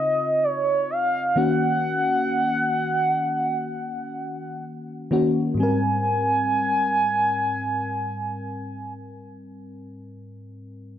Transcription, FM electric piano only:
Already playing: C#3 C4 D#4 F4
1.36 D#3 A#3 C#4 F#4
5.11 D#3 A#3 C#4 F#4
5.54 G#2 G3
5.60 C4 A#4

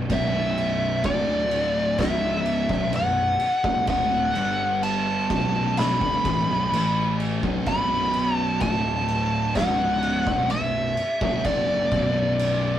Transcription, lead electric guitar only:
0.13 E5
1.06 D5
2.00 E5
2.96 F#5
3.90 F#5
4.83 A5
5.79 B5
7.68 B5
8.37 A5
8.61 A5
9.56 F#5
10.51 E5
11.45 D5

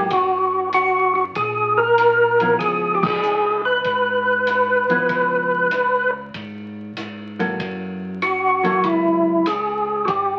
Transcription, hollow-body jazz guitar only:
2.41 F3 B3 E4
4.89 F3 B3 E4
7.39 F#3 A#3 E4 A4
8.64 F#3 A#3 E4 A4

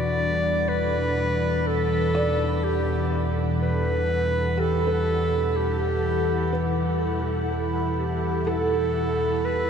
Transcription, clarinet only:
Already playing: D5
0.68 B4
1.67 A4
2.64 G4
3.62 B4
4.60 A4
5.56 G4
7.99 G4
8.48 A4
9.45 B4

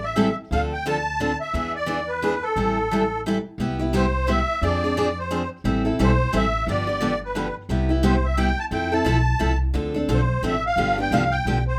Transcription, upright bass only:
Already playing: A1
0.51 D2
1.54 E2
2.56 A1
3.58 C2
4.62 F2
5.64 A1
5.99 B1
6.33 A1
6.67 G1
7.69 C2
8.71 F2
9.05 B1
9.40 C2
9.74 D2
10.08 B1
10.42 A1
10.76 G1
11.11 C2
11.45 B1

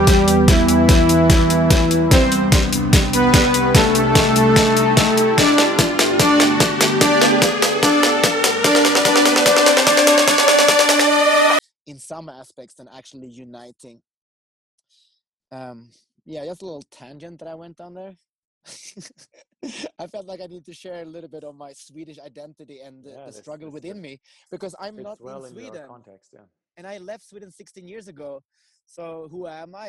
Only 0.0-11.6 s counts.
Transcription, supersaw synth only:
Already playing: G3 G4
0.48 E3 E4
2.11 C4 C5
3.13 B3 B4
3.75 A3 A4
5.38 D4 D5
6.20 D4 D5
7.01 D4 D5
7.83 D4 D5
8.64 D4 D5
9.05 D4 D5
9.46 D4 D5
9.87 D4 D5
10.28 D4 D5
10.48 D4 D5
10.68 D4 D5
10.89 D4 D5
11.09 D4 D5
11.30 D4 D5
11.50 D4 D5

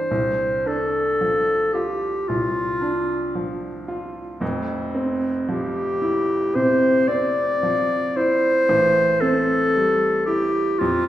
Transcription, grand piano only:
Already playing: E3 C4 D4
0.11 C2
0.66 D4
1.21 F3
1.75 F4
2.29 C2
2.81 D4
3.35 F3
3.88 F4
4.40 F1 F2
4.95 C4
5.49 F3
6.02 E4
6.55 C3
7.09 C4
7.63 F3
8.17 E4
8.69 A1
9.22 C4
9.75 G3
10.27 E4
10.81 F2

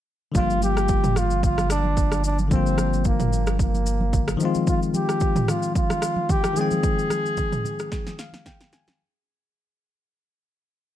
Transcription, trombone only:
0.36 F4
0.63 G4
1.17 F4
1.44 F4
1.71 D4
2.25 D4
2.52 C4
3.06 A#3
3.61 A#3
4.69 F4
4.95 G4
5.49 F4
5.76 F4
6.30 G4
6.57 G#4

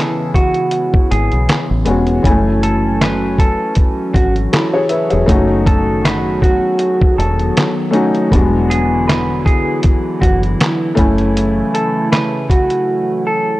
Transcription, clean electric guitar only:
Already playing: A4
0.35 F#4
1.11 G#4
2.63 A4
3.01 B4
3.39 A4
4.15 F#4
5.67 A4
6.05 B4
6.43 F#4
7.18 A4
8.70 G#4
9.08 B4
9.46 G#4
10.21 F#4
11.74 A4
12.12 B4
12.50 F#4
13.27 A4

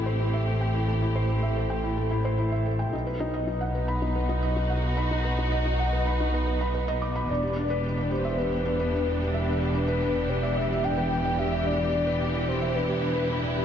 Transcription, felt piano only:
Already playing: E4 A4 C5 E5 G5
0.06 C5
0.20 E4
0.34 E5
0.47 A4
0.61 G5
0.74 E4
0.88 A4
1.02 E4
1.15 C5
1.29 E4
1.43 E5
1.56 A4
1.70 G5
1.83 E4
1.97 A4
2.11 E4
2.25 C5
2.38 E4
2.52 E5
2.66 A4
2.79 G5
2.93 D#4
3.07 B4
3.20 D#4
3.34 D#5
3.47 D#4
3.61 F#5
3.75 B4
3.88 B5
4.02 D#4
4.15 B4
4.29 D#4
4.43 D#5
4.56 D#4
4.70 F#5
4.84 B4
4.97 B5
5.11 D#4
5.25 B4
5.38 D#4
5.52 D#5
5.66 D#4
5.79 F#5
5.93 B4
6.07 B5
6.20 D#4
6.34 B4
6.47 B4
6.61 B5
6.74 B4
6.88 D#5
7.02 D6
7.16 B5
7.29 D4
7.43 G4
7.56 D4
7.70 B4
7.84 D4
7.97 D5
8.11 G4
8.25 E5
8.38 D4
8.52 G4
8.65 D4
8.79 B4
8.93 D4
9.07 D5
9.20 G4
9.34 E5
9.47 D4
9.61 G4
9.74 D4
9.88 B4
10.02 D4
10.15 D5
10.29 G4
10.43 E5
10.57 D4
10.70 G4
10.84 D4
10.97 B4
11.11 D4
11.25 D5
11.38 G4
11.52 E5
11.66 D4
11.80 G4
11.93 D4
12.07 B4
12.20 D4
12.34 D5
12.48 G4
12.61 E5
12.75 D4
12.88 G4
13.02 D4
13.16 B4
13.29 D4
13.43 D5
13.57 G4

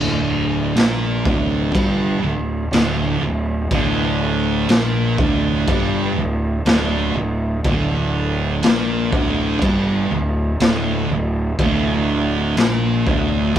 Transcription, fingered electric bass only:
Already playing: D1
0.76 A#1
1.25 D1
1.75 G1
2.22 D1
2.71 D1
3.21 D1
3.71 D1
4.69 A#1
5.19 D1
5.68 G1
6.16 D1
6.65 D1
7.14 D1
7.65 D1
8.62 A#1
9.12 D1
9.62 G1
10.10 D1
10.61 D1
11.10 D1
11.58 D1
12.56 A#1
13.07 D1
13.56 F1

